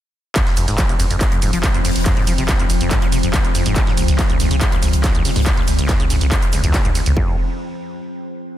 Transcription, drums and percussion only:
0.36 kick, clap, closed hi-hat, ride, shaker
0.47 snare, ride
0.56 open hi-hat, ride, shaker
0.68 snare, closed hi-hat, ride, shaker
0.78 kick, snare, clap, closed hi-hat, ride, shaker
0.89 ride, shaker
0.99 snare, open hi-hat, ride, shaker
1.11 closed hi-hat, ride, shaker
1.21 kick, clap, closed hi-hat, ride, shaker
1.32 closed hi-hat, ride
1.42 open hi-hat, ride, shaker
1.53 closed hi-hat, ride, shaker
1.63 kick, snare, clap, closed hi-hat, ride, shaker
1.74 ride, shaker
1.85 open hi-hat, ride, shaker
1.95 snare, closed hi-hat, ride, shaker
2.05 kick, clap, closed hi-hat, ride, shaker
2.17 ride
2.27 open hi-hat, ride, shaker
2.38 closed hi-hat, ride, shaker
2.48 kick, snare, clap, closed hi-hat, ride, shaker
2.59 ride, shaker
2.70 open hi-hat, ride, shaker
2.81 closed hi-hat, ride, shaker
2.91 kick, clap, closed hi-hat, ride, shaker
3.02 closed hi-hat, ride
3.12 open hi-hat, ride, shaker
3.23 closed hi-hat, ride, shaker
3.33 kick, snare, clap, closed hi-hat, ride, shaker
3.45 ride, shaker
3.55 open hi-hat, ride, shaker
3.66 closed hi-hat, ride, shaker
3.76 kick, clap, closed hi-hat, ride, shaker
3.87 snare, ride
3.97 open hi-hat, ride, shaker
4.08 snare, closed hi-hat, ride, shaker
4.19 kick, snare, clap, closed hi-hat, ride, shaker
4.30 ride, shaker
4.40 snare, open hi-hat, ride, shaker
4.51 closed hi-hat, ride, shaker
4.61 kick, clap, closed hi-hat, ride, shaker
4.72 closed hi-hat, ride
4.82 open hi-hat, ride, shaker
4.93 closed hi-hat, ride, shaker
5.04 kick, snare, clap, closed hi-hat, ride, shaker
5.15 ride, shaker
5.25 open hi-hat, ride, shaker
5.36 snare, closed hi-hat, ride, shaker
5.46 kick, clap, closed hi-hat, ride, shaker
5.57 ride
5.67 open hi-hat, ride, shaker
5.79 closed hi-hat, ride, shaker
5.89 kick, snare, clap, closed hi-hat, ride, shaker
6.00 ride, shaker
6.10 open hi-hat, ride, shaker
6.21 closed hi-hat, ride, shaker
6.32 kick, clap, closed hi-hat, ride, shaker
6.42 closed hi-hat, ride, shaker
6.52 open hi-hat, ride, shaker
6.64 closed hi-hat, ride, shaker
6.74 kick, snare, clap, closed hi-hat, ride, shaker
6.85 ride, shaker
6.95 open hi-hat, ride, shaker
7.06 closed hi-hat, ride, shaker
7.17 kick

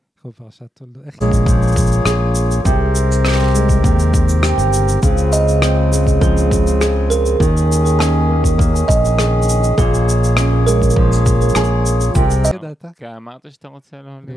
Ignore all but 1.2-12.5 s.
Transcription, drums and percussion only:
1.32 kick, shaker
1.46 kick, shaker
1.62 shaker
1.68 shaker
1.72 shaker
1.76 kick, shaker
1.87 shaker
1.92 shaker
2.06 cross-stick, shaker
2.35 shaker
2.51 shaker
2.65 kick, shaker
2.95 shaker
3.12 shaker
3.25 cross-stick
3.28 cross-stick
3.32 cross-stick
3.36 cross-stick
3.39 cross-stick
3.43 cross-stick
3.47 cross-stick
3.50 cross-stick
3.55 shaker
3.69 kick, shaker
3.84 kick, shaker
3.99 shaker
4.14 kick, shaker
4.29 shaker
4.43 cross-stick, shaker
4.59 shaker
4.73 shaker
4.89 shaker
5.03 kick, shaker
5.18 shaker
5.33 shaker
5.48 shaker
5.62 cross-stick, shaker
5.93 shaker
6.07 kick, shaker
6.22 kick, shaker
6.37 shaker
6.51 kick, shaker
6.67 shaker
6.81 cross-stick, shaker
7.11 shaker
7.26 shaker
7.40 kick, shaker
7.57 shaker
7.72 shaker
7.86 shaker
8.00 cross-stick, shaker
8.44 kick, shaker
8.59 kick, shaker
8.76 shaker
8.89 kick, shaker
9.05 shaker
9.19 cross-stick, shaker
9.42 shaker
9.49 shaker
9.64 shaker
9.78 kick, shaker
9.94 shaker
10.09 shaker
10.24 shaker
10.37 cross-stick, shaker
10.68 shaker
10.82 kick, shaker
10.90 shaker
10.96 kick
11.12 shaker
11.26 kick, shaker
11.42 shaker
11.49 shaker
11.55 cross-stick, shaker
11.64 shaker
11.86 shaker
12.01 shaker
12.15 kick, shaker
12.30 shaker
12.45 shaker

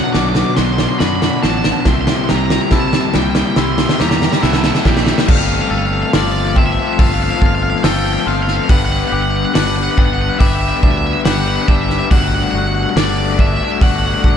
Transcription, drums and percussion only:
0.14 snare
0.35 snare
0.57 snare
0.78 snare
1.00 snare
1.22 snare
1.43 snare
1.64 snare
1.85 kick, snare
2.07 snare
2.29 snare
2.50 snare
2.71 kick, snare
2.93 snare
3.14 snare
3.35 snare
3.56 snare
3.78 snare
3.89 snare
4.00 snare
4.11 snare
4.22 snare
4.33 snare
4.43 snare
4.53 snare
4.64 snare
4.75 snare
4.85 kick, snare
4.97 snare
5.07 snare
5.18 snare
5.28 kick, crash
6.13 snare, open hi-hat
6.56 kick
6.99 kick, open hi-hat
7.42 kick
7.84 snare, open hi-hat
8.48 snare
8.69 kick, open hi-hat
9.55 snare, open hi-hat
9.98 kick
10.41 kick, open hi-hat
10.83 kick
11.25 snare, open hi-hat
11.68 kick
11.90 snare
12.11 kick, open hi-hat
12.97 snare, open hi-hat
13.39 kick
13.81 kick, open hi-hat
14.24 kick

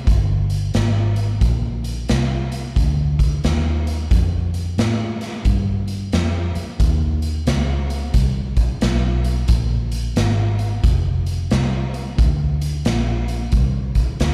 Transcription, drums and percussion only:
0.07 kick, closed hi-hat
0.50 closed hi-hat
0.74 snare, closed hi-hat
1.16 closed hi-hat
1.41 kick, closed hi-hat
1.84 closed hi-hat
2.09 snare, closed hi-hat
2.52 closed hi-hat
2.76 kick, closed hi-hat
3.19 kick, closed hi-hat
3.44 snare, closed hi-hat
3.87 closed hi-hat
4.11 kick, closed hi-hat
4.54 closed hi-hat
4.78 snare, closed hi-hat
5.21 snare, closed hi-hat
5.45 kick, closed hi-hat
5.88 closed hi-hat
6.12 snare, closed hi-hat
6.55 closed hi-hat
6.80 kick, closed hi-hat
7.22 closed hi-hat
7.47 snare, closed hi-hat
7.90 closed hi-hat
8.14 kick, closed hi-hat
8.57 kick, closed hi-hat
8.81 snare, closed hi-hat
9.24 closed hi-hat
9.48 kick, closed hi-hat
9.92 closed hi-hat
10.16 snare, closed hi-hat
10.59 closed hi-hat
10.84 kick, closed hi-hat
11.26 closed hi-hat
11.51 snare, closed hi-hat
11.94 closed hi-hat
12.18 kick, closed hi-hat
12.61 closed hi-hat
12.85 snare, closed hi-hat
13.28 closed hi-hat
13.52 kick, closed hi-hat
13.95 kick, closed hi-hat
14.20 snare, closed hi-hat

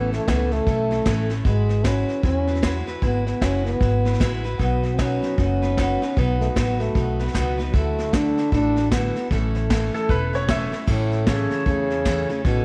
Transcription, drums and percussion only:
0.12 snare
0.28 kick, snare, hi-hat pedal
0.51 snare
0.66 kick, snare
0.91 snare
1.06 kick, snare, hi-hat pedal
1.30 snare
1.45 kick, snare
1.69 snare
1.84 kick, snare, hi-hat pedal
2.08 snare
2.23 kick, snare
2.47 snare
2.55 snare
2.63 kick, snare, hi-hat pedal
2.87 snare
3.02 kick, snare
3.27 snare
3.41 kick, snare, hi-hat pedal
3.66 snare
3.81 kick, snare
4.05 snare
4.13 snare
4.20 kick, snare, hi-hat pedal
4.45 snare
4.59 kick, snare
4.83 snare
4.99 kick, snare, hi-hat pedal
5.22 snare
5.38 kick, snare
5.62 snare
5.78 kick, snare, hi-hat pedal
6.02 snare
6.17 kick, snare
6.41 snare
6.56 kick, snare, hi-hat pedal
6.80 snare
6.95 kick, snare
7.19 snare
7.27 snare
7.35 kick, snare, hi-hat pedal
7.59 snare
7.74 kick, snare
7.98 snare
8.13 kick, snare, hi-hat pedal
8.38 snare
8.52 kick, snare
8.76 snare
8.91 kick, snare, hi-hat pedal
9.15 snare
9.31 kick, snare
9.55 snare
9.70 kick, snare, hi-hat pedal
9.94 snare
10.09 kick, snare
10.33 snare
10.48 kick, snare, hi-hat pedal
10.72 snare
10.87 kick, snare, crash
11.12 snare
11.27 kick, snare, hi-hat pedal
11.51 snare
11.66 kick, snare
11.90 snare
12.05 kick, snare, hi-hat pedal
12.29 snare
12.45 kick, snare

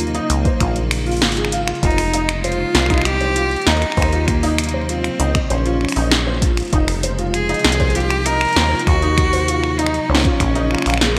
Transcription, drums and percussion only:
0.07 closed hi-hat
0.15 closed hi-hat
0.30 closed hi-hat
0.45 kick, closed hi-hat
0.60 finger snap, kick, closed hi-hat
0.76 closed hi-hat
0.91 finger snap, open hi-hat
1.06 open hi-hat
1.11 open hi-hat
1.17 open hi-hat
1.22 snare, closed hi-hat, open hi-hat
1.27 open hi-hat
1.32 open hi-hat
1.37 closed hi-hat
1.45 finger snap
1.52 closed hi-hat
1.68 finger snap, closed hi-hat
1.75 closed hi-hat
1.83 kick, closed hi-hat
1.91 closed hi-hat
1.98 finger snap, open hi-hat
2.14 closed hi-hat
2.29 finger snap, closed hi-hat
2.44 closed hi-hat
2.52 closed hi-hat
2.75 finger snap, snare, closed hi-hat
2.79 finger snap
2.82 finger snap
2.86 finger snap, kick
2.90 finger snap, closed hi-hat
2.94 finger snap
2.98 finger snap
3.02 finger snap
3.05 finger snap, closed hi-hat
3.21 closed hi-hat
3.36 closed hi-hat
3.51 closed hi-hat
3.56 closed hi-hat
3.62 closed hi-hat
3.67 snare, closed hi-hat
3.77 closed hi-hat
3.82 finger snap, closed hi-hat
3.92 finger snap
3.97 kick, open hi-hat
4.02 finger snap
4.13 closed hi-hat
4.28 finger snap, kick, closed hi-hat
4.43 open hi-hat
4.58 finger snap, closed hi-hat
4.64 closed hi-hat
4.69 closed hi-hat
4.89 closed hi-hat
5.04 finger snap, closed hi-hat
5.20 closed hi-hat
5.35 finger snap, kick, closed hi-hat
5.50 closed hi-hat
5.66 closed hi-hat
5.81 finger snap
5.85 finger snap
5.89 finger snap, open hi-hat
5.92 finger snap, open hi-hat
6.12 finger snap, snare, closed hi-hat
6.42 kick, closed hi-hat
6.57 finger snap, closed hi-hat
6.60 closed hi-hat
6.63 closed hi-hat
6.65 closed hi-hat
6.68 closed hi-hat
6.70 closed hi-hat
6.73 kick, closed hi-hat
6.88 finger snap, open hi-hat
7.03 closed hi-hat
7.19 closed hi-hat
7.34 finger snap, closed hi-hat
7.49 closed hi-hat
7.54 closed hi-hat
7.59 closed hi-hat
7.64 finger snap, snare, closed hi-hat
7.70 closed hi-hat
7.72 closed hi-hat
7.75 closed hi-hat
7.80 kick, closed hi-hat
7.90 closed hi-hat
7.95 closed hi-hat
8.00 closed hi-hat
8.10 finger snap, closed hi-hat
8.26 closed hi-hat
8.41 finger snap, closed hi-hat
8.45 closed hi-hat
8.49 closed hi-hat
8.53 snare, closed hi-hat
8.56 closed hi-hat
8.79 closed hi-hat
8.87 finger snap, kick, open hi-hat
9.02 closed hi-hat
9.18 finger snap, kick, closed hi-hat
9.33 open hi-hat
9.48 closed hi-hat
9.64 finger snap
9.79 closed hi-hat
9.86 finger snap
9.94 closed hi-hat
10.15 snare
10.17 snare
10.20 snare
10.22 kick, snare, closed hi-hat
10.40 finger snap, kick, closed hi-hat
10.55 closed hi-hat
10.71 finger snap
10.75 finger snap
10.78 finger snap
10.82 finger snap
10.86 finger snap, open hi-hat
10.90 finger snap
10.94 finger snap
10.97 finger snap, snare, closed hi-hat

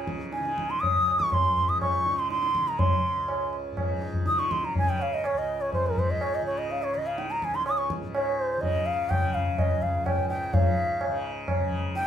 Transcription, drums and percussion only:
0.07 tabla ke
0.33 tabla te
0.45 tabla te
0.58 tabla ke
0.70 tabla te
0.83 tabla tin, tabla ge
1.08 tabla na
1.20 tabla ke
1.32 tabla na, tabla ge
1.57 tabla ge
1.81 tabla na, tabla ge
2.06 tabla te
2.30 tabla te
2.43 tabla te
2.55 tabla ke
2.67 tabla te
2.79 tabla tin, tabla ge
3.28 tabla na
3.53 tabla na
3.77 tabla na, tabla ge
4.02 tabla te
4.14 tabla ge
4.26 tabla te
4.38 tabla te
4.51 tabla ke
4.63 tabla te
4.75 tabla tin, tabla ge
4.99 tabla na
5.24 tabla na
5.73 tabla na, tabla ge
5.97 tabla ge
6.21 tabla na
6.69 tabla tin
7.18 tabla te
7.30 tabla te
7.42 tabla ke
7.54 tabla te
7.66 tabla na
7.90 tabla ke
8.15 tabla na
8.63 tabla tin, tabla ge
9.11 tabla na, tabla ge
9.35 tabla ge
9.58 tabla na, tabla ge
9.83 tabla ge
10.06 tabla na, tabla ge
10.30 tabla te
10.54 tabla tin, tabla ge
11.01 tabla na
11.48 tabla na, tabla ge
11.72 tabla ge
11.95 tabla te

